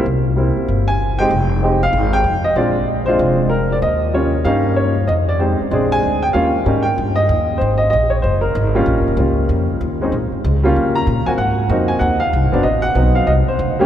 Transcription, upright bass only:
X:1
M:4/4
L:1/8
Q:"Swing" 1/4=190
K:Ebmix
V:1 name="Upright bass" clef=bass
C,,3 z G,,,4 | F,,,4 A,,,2 F,,2 | B,,,4 F,,,4 | E,,4 G,,4 |
F,,3 z B,,,2 =D,,2 | E,,2 A,,2 G,,2 E,,2 | A,,,2 B,,,2 _G,,,2 A,,,2 | (3B,,, G,,, E,,, D,,2 F,,2 E,,2 |
B,,, z D,,2 E,,2 B,, z | A,,2 F,,2 E,,2 (3C,, A,,, _G,,, | =A,,,2 _C,,2 =C,, z =D,,2 |]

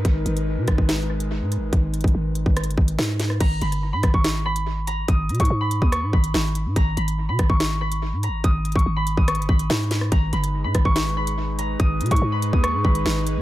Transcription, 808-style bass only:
X:1
M:4/4
L:1/16
Q:1/4=143
K:G#m
V:1 name="808-style bass" clef=bass
G,,,2 G,,,3 B,, G,,, G,,,6 G,,3/2 G,,,3/2 | G,,,3 G,,, G,,,3 G,,,2 =G,,, ^G,,,2 G,,4 | G,,,2 =G,,,3 ^G,, ^G,,, G,,,8- G,,, | G,,,2 B,, G,, G,,3 D,,2 G,, G,,,2 G,,,3 G,, |
G,,,2 G,,,3 B,, G,,, G,,,6 G,,3/2 G,,,3/2 | G,,,3 G,,, G,,,3 G,,,2 =G,,, ^G,,,2 G,,4 | G,,,2 =G,,,3 ^G,, ^G,,, G,,,8- G,,, | G,,,2 B,, G,, G,,3 D,,2 G,, G,,,2 G,,,3 G,, |]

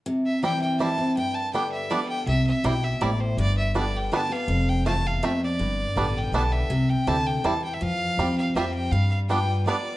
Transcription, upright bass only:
X:1
M:3/4
L:1/8
Q:1/4=162
K:C
V:1 name="Upright bass" clef=bass
z6 | z6 | C,,2 B,,,2 A,,,2 | G,,,6 |
F,,,6 | G,,,2 A,,,2 B,,,2 | C,,2 D,,2 E,,2 | F,,2 E,,2 F,,2 |
G,,6 |]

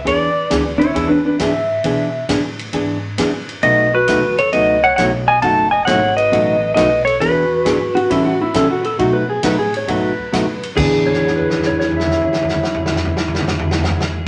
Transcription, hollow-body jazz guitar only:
X:1
M:4/4
L:1/8
Q:"Swing" 1/4=134
K:Emix
V:1 name="Hollow-body jazz guitar"
[E,B,DG] z [E,B,DG] z [E,B,DG] z [E,B,DG] z | [E,B,DG] z [E,B,DG] z [E,B,DG] z [E,B,DG] z | [B,,F,A,^DF] z [B,,F,A,DF] z [B,,F,A,DF] z [B,,F,A,DF] z | [B,,F,A,^DF] z [B,,F,A,DF] z [B,,F,A,DF] z [B,,F,A,DF] z |
[E,B,DG] z [E,B,DG] z [E,=G,CEA] z [E,G,CEA] z | [B,,F,A,^DF] z [B,,F,A,DF] z [B,,F,A,DF] z [B,,F,A,DF] z | [E,B,DG]8- | [E,B,DG]8 |]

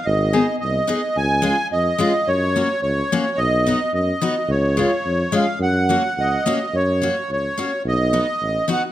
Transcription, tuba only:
X:1
M:2/4
L:1/8
Q:"Swing" 1/4=108
K:F#
V:1 name="Tuba" clef=bass
G,,,2 ^B,,, z | C,,2 E,, z | F,,2 C,, z | B,,,2 F,, z |
C,,2 E,, z | F,,2 C,, z | F,,2 C,, z | B,,,2 =A,,, z |]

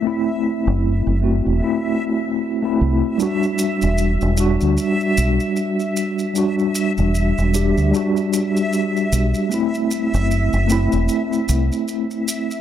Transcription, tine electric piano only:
X:1
M:4/4
L:1/16
Q:"Swing 16ths" 1/4=76
K:Em
V:1 name="Tine electric piano"
[A,CE]6 [A,CF]2 [A,CE]4- [A,CE] [A,CE]3 | [G,DF]6 [G,DF]8- [G,DF]2 | [G,DF]6 [G,DG]2 [G,DF]8 | [A,CE]6 [A,CE]8- [A,CE]2 |]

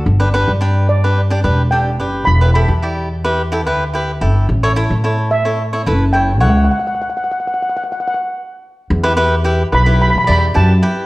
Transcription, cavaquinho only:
X:1
M:4/4
L:1/16
Q:1/4=109
K:Em
V:1 name="Cavaquinho"
z [DGB] [DGB] z [DGB]2 z [DGB] z [DGd] [DGB] z [DGA] z [DGB]2 | z [EGB] [EGA] z [EGd]2 z [EGB] z [EGA] [EGB] z [EGB] z [EGA]2 | z [EA^c] [EAc] z [EAc]2 z [EAc] z [EAc] [EAB] z [EAc] z [EAc]2 | z16 |
z [EGB] [EGB] z [EGB] z [EGB] [EGB]2 z [EGd] z [EGB] z [EGB]2 |]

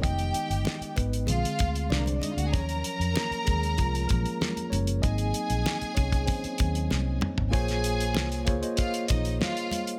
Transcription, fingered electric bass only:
X:1
M:4/4
L:1/16
Q:1/4=96
K:Bbm
V:1 name="Fingered electric bass" clef=bass
F,,,2 z =G,,, z2 A,,,2 B,,, z =D,,2 C,,2 z D,, | E,,2 z F,, z2 E,,2 C,,2 B,,, z3 G,,,2 | A,,,2 z B,,, z2 C,,2 z2 E,,2 C,,2 z A,,, | B,,,4 C,,2 D,, z3 B,,,2 z4 |]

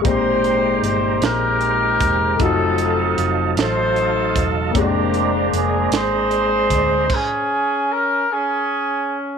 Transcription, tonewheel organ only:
X:1
M:6/8
L:1/8
Q:3/8=51
K:Bbdor
V:1 name="Tonewheel organ"
[A,cgb]6 | [_G,ef=a]6 | [A,c=db]6 | z6 |]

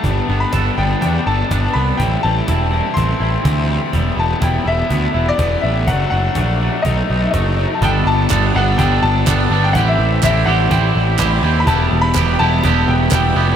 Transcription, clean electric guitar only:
X:1
M:4/4
L:1/8
Q:1/4=124
K:G
V:1 name="Clean electric guitar"
G, B, A B, D A D B, | G, G, E G, C E C G, | G, G, E G, B, E B, G, | F, F, D F, F, ^D A, F, |
[G,B,DA]2 [G,B,DA] [G,B,DA] [G,B,DA]2 [G,B,DA] [G,B,DA] | [G,CEG]2 [G,CEG] [G,CEG] [G,CEG]2 [G,CEG] [G,CEG] | [G,B,EG]2 [G,B,EG] [G,B,EG] [G,B,EG]2 [G,B,EG] [G,B,EG] |]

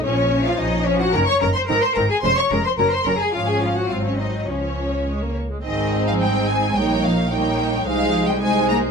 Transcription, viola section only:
X:1
M:2/4
L:1/16
Q:1/4=108
K:Db
V:1 name="Viola section"
[F,D]2 [F,D]4 [F,D]2 | [E,D]2 [E,D]2 [E,C]2 [E,C]2 | [A,D]2 [A,D]2 [G,D]2 [G,D]2 | [F,D]4 [G,C]4 |
[F,D]4 A, B,2 A, | [K:Ab] [CE]8 | [B,E]4 [B,E]4 | [A,E]4 [A,E]4 |]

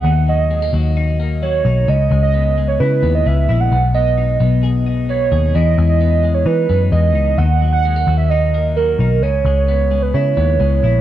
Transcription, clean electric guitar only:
X:1
M:4/4
L:1/16
Q:1/4=131
K:C#dor
V:1 name="Clean electric guitar"
D,2 F,2 G, A, F,2 D2 A,2 F,2 D2 | C,2 G,2 B,2 G,2 E2 B,2 G,2 E2 | B,,2 B,2 D2 B,2 G2 D2 B,2 G2 | E,2 G,2 B,2 G,2 D2 B,2 G,2 D2 |
D,2 F,2 G, A, F,2 D2 A,2 F,2 D2 | C,2 G,2 B,2 G,2 E2 B,2 G,2 E2 |]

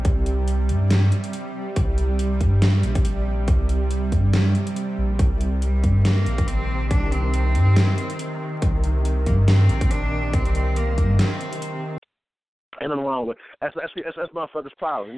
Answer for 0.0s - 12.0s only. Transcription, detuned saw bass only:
X:1
M:4/4
L:1/8
Q:"Swing 16ths" 1/4=140
K:Cm
V:1 name="Detuned saw bass" clef=bass
C,,3 G,,2 z3 | C,,3 G,,2 B,,,3 | C,,3 G,,2 z2 B,,, | C,,3 G,,2 B,,,3 |
C,,3 G,,2 z3 | C,,3 G,,2 B,,,3 | C,,3 G,, z4 |]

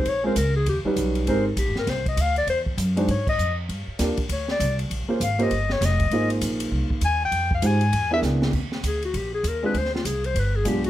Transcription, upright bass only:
X:1
M:4/4
L:1/8
Q:"Swing" 1/4=198
K:Eb
V:1 name="Upright bass" clef=bass
B,,,2 _D,,2 E,, z =B,,,2 | A,,,2 (3B,,, A,,, G,,, C,,2 D,,2 | =E,,2 ^F,,2 A,,2 =F,,2 | G,, z E,, z D,,2 C,,2 |
B,,, z A,,,2 G,,,2 F,,,2 | A,,,2 B,,,2 C,, z E,,2 | F,,2 A,,2 =E,,2 _D,,2 | E,,2 D,,2 B,,,2 E,,2 |
D,,2 C,,2 G,,,2 =B,,,2 |]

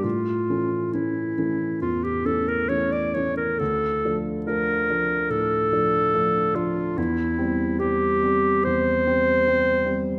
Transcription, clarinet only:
X:1
M:4/4
L:1/16
Q:1/4=71
K:Dm
V:1 name="Clarinet"
F4 E4 F G A B ^c d c B | A3 z B4 A6 F2 | E4 G4 c8 |]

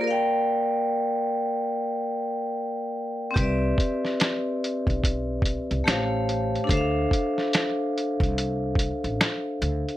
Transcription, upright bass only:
X:1
M:4/4
L:1/16
Q:"Swing 16ths" 1/4=72
K:Dm
V:1 name="Upright bass" clef=bass
z16 | C,,2 z4 z =B,,,4 C,, A,,,4 | D,,2 z4 z C,,4 A,,, z2 D,, z |]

